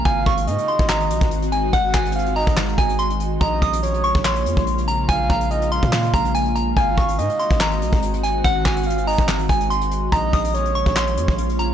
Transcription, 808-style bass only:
\new Staff \with { instrumentName = "808-style bass" } { \clef bass \time 4/4 \key bes \minor \tempo 4 = 143 aes,,8 aes,,8 aes,16 r8 aes,,8. bes,,16 aes,,4~ aes,,16 | aes,,8 aes,,4~ aes,,16 aes,,8. aes,,4. | bes,,8 bes,,4~ bes,,16 bes,,8. f,16 bes,,4~ bes,,16 | bes,,8 bes,,4~ bes,,16 bes,8. bes,,4. |
aes,,8 aes,,8 aes,16 r8 aes,,8. bes,,16 aes,,4~ aes,,16 | aes,,8 aes,,4~ aes,,16 aes,,8. aes,,4. | bes,,8 bes,,4~ bes,,16 bes,,8. f,16 bes,,4~ bes,,16 | }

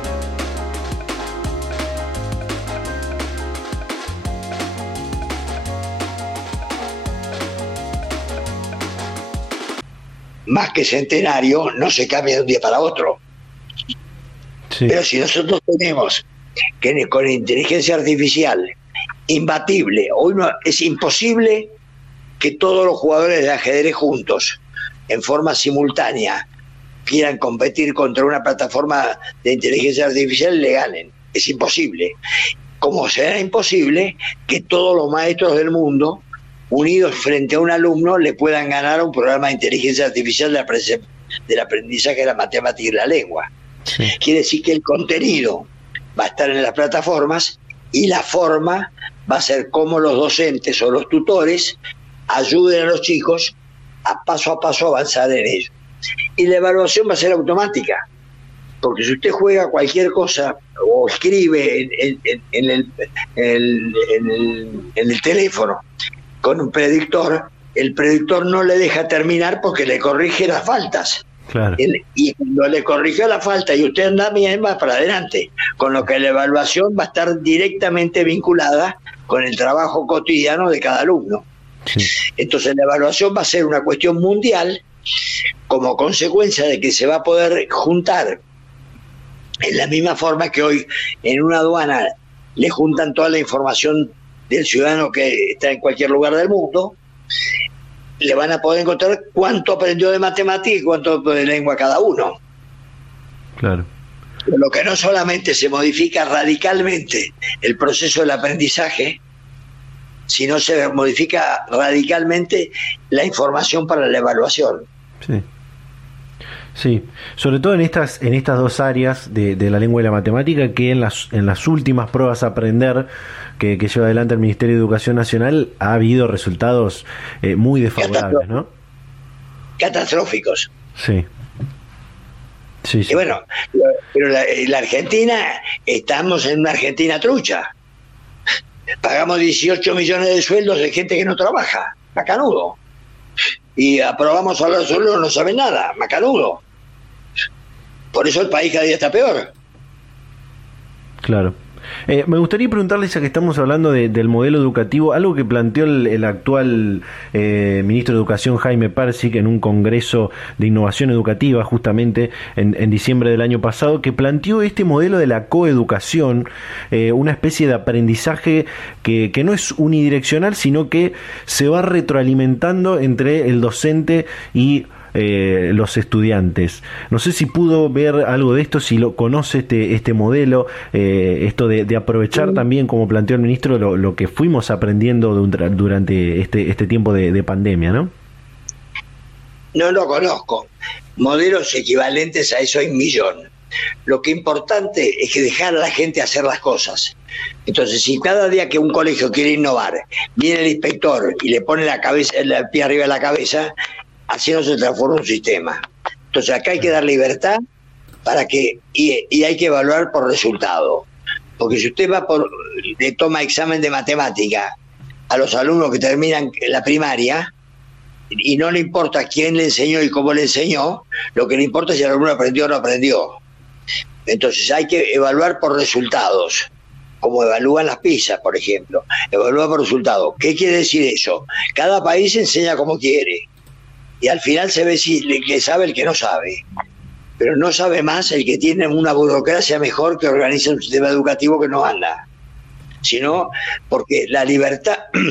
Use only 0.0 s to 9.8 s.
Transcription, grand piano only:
\new Staff \with { instrumentName = "Grand piano" } { \time 4/4 \key ges \lydian \tempo 4 = 171 <c ees' f' des''>4. <c' ees' f' aes'>4.~ <c' ees' f' aes'>16 <c' ees' f' aes'>8. | <c' ees' f' aes'>4. <c' ees' f' aes'>2 <c' ees' f' aes'>8 | <c' ees' f' c''>4. <c' ees' f' aes'>4.~ <c' ees' f' aes'>16 r8. | <bes des' f' aes'>4. <bes des' f' aes'>2 <bes des' f' aes'>8 |
<bes des' f' des''>4. <bes des' f' aes'>4.~ <bes des' f' aes'>16 <bes des' f' aes'>8. | <bes des' f' aes'>4. <bes des' f' aes'>2 <bes des' f' aes'>8 | <bes des' f' des''>4. <bes des' f' aes'>4.~ <bes des' f' aes'>16 r8. | }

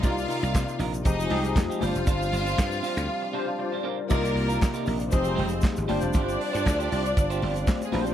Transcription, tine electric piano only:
\new Staff \with { instrumentName = "Tine electric piano" } { \time 4/4 \key c \minor \tempo 4 = 118 << { r1 | r2 r8 f''8 d''8 bes'8 | r1 | r1 | } \\ { <c bes d' ees' f' d''>4. r8 <f ees' g' aes'>8 <f ees' g' aes'>4 <g d' f' c''>8~ | <g d' f' c''>4 r4. <g d' f' c''>4 r8 | <c bes ees' f' d''>4. r8 <f ees' g' aes'>4 r8 <g d' f' c''>8~ | <g d' f' c''>4 r2 r8 <g d' f' c''>8 | } >> }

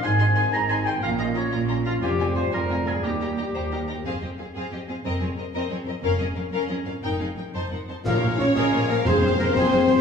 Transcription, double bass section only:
\new Staff \with { instrumentName = "Double bass section" } { \clef bass \time 6/8 \key f \minor \tempo 4. = 120 aes,,4. aes,,4. | bes,,4. bes,,4. | f,,4. f,,4. | ees,4. ees,4. |
f,,8 r2 r8 | f,,8 r2 r8 | f,,8 r2 r8 | f,,8 r4 f,,8 r4 |
\key bes \minor bes,,8 bes,,8 bes,,8 bes,,8 bes,,8 bes,,8 | f,,8 f,,8 f,,8 f,,8 f,,8 f,,8 | }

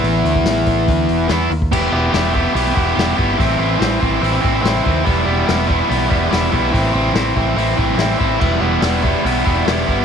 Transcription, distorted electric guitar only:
\new Staff \with { instrumentName = "Distorted electric guitar" } { \time 4/4 \key e \minor \tempo 4 = 143 <e b e'>2. <e b e'>8 r8 | <b e' g'>8 <b e' g'>8 <b e' g'>8 <b e' g'>8 <b e' g'>8 <b e' g'>8 <b e' g'>8 <b e' g'>8 | <e c' e'>8 <e c' e'>8 <e c' e'>8 <e c' e'>8 <e c' e'>8 <e c' e'>8 <e c' e'>8 <e c' e'>8 | <g b e'>8 <g b e'>8 <g b e'>8 <g b e'>8 <g b e'>8 <g b e'>8 <g b e'>8 <g b e'>8 |
<e c' e'>8 <e c' e'>8 <e c' e'>8 <e c' e'>8 <e c' e'>8 <e c' e'>8 <e c' e'>8 <e c' e'>8 | <g b e'>8 <g b e'>8 <g b e'>8 <g b e'>8 <g b e'>8 <g b e'>8 <g b e'>8 <g b e'>8 | }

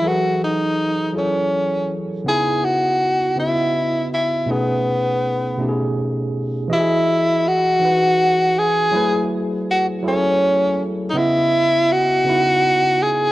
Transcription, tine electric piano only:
\new Staff \with { instrumentName = "Tine electric piano" } { \time 6/8 \key e \major \tempo 4. = 54 <e fis gis' a' b'>4~ <e fis gis' a' b'>16 r16 <fis e' gis' a' cis''>4~ <fis e' gis' a' cis''>16 r16 | <cis b dis' e'>4~ <cis b dis' e'>16 r16 <cis b fis' dis''>4~ <cis b fis' dis''>16 r16 | <b, a cis' dis' gis'>4~ <b, a cis' dis' gis'>16 r16 <b, a cis' dis' g' gis'>4~ <b, a cis' dis' g' gis'>16 r16 | <e fis' g' gis' dis''>4~ <e fis' g' gis' dis''>16 r16 <e dis' fis' b'>4~ <e dis' fis' b'>16 r16 |
<fis a e' gis' b'>4~ <fis a e' gis' b'>16 r16 <fis e' gis' a' cis''>4~ <fis e' gis' a' cis''>16 r16 | <cis b e' dis''>4~ <cis b e' dis''>16 r16 <cis b dis' e'>4~ <cis b dis' e'>16 r16 | }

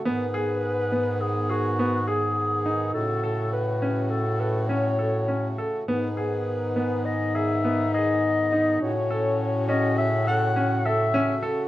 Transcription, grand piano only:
\new Staff \with { instrumentName = "Grand piano" } { \time 5/4 \key fis \dorian \tempo 4 = 103 b8 gis'4 b4 gis'8 b8 gis'4 dis'8~ | dis'8 a'4 cis'4 a'8 cis'8 a'8 cis'8 a'8 | b8 gis'4 b4 gis'8 b8 gis'4 dis'8~ | dis'8 a'4 cis'4 a'8 cis'8 a'8 cis'8 a'8 | }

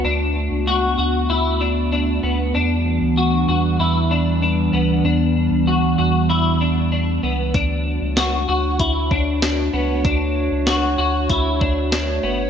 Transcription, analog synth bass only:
\new Staff \with { instrumentName = "Analog synth bass" } { \clef bass \time 4/4 \key d \major \tempo 4 = 96 d,8. cis,8. d,8 d,4. d,8 | e,8. d,8. e,8 e,4. d,8 | e,8. d,8. e,8 e,4. cis,8 | d,8. cis,8. d,8 d,4. cis,8 |
d,8. cis,8. d,8 d,4. g,,8 | }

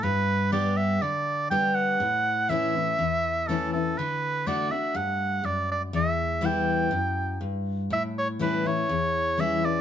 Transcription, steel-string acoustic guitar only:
\new Staff \with { instrumentName = "Steel-string acoustic guitar" } { \time 4/4 \key a \mixolydian \tempo 4 = 122 << { r4 <g b d' g'>4 r4 <g b d' g'>4 | r4 <e a cis' e'>8 <cis' e'>8 r4 <e a cis' e'>8 <cis' e'>8 | r4 <d a d' fis'>8 <d' fis'>8 r2 | r4 <e g b e'>4 r2 |
r4 <e g cis' e'>8 <cis' e'>8 r4 <e g cis' e'>8 <cis' e'>8 | } \\ { g,2 d2 | a,2 e,2 | d2 g,4 fis,4 | e,2 fis,4 g,4 |
a,2 e,2 | } >> }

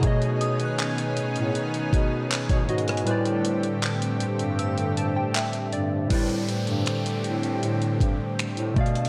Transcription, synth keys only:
\new Staff \with { instrumentName = "Synth keys" } { \time 4/4 \key a \minor \tempo 4 = 79 << { r2. r16 cis''16 <fis' dis''>16 <b' gis''>16~ | <b' gis''>16 r2 r16 a''16 g''16 e''8 d''8 | r1 | } \\ { <b, a gis' cis'' dis''>2.~ <b, a gis' cis'' dis''>8 r8 | <a, g b' c'' d''>1 | <a, g b' c'' d''>2.~ <a, g b' c'' d''>8 <b, a d'' f''>8 | } >> }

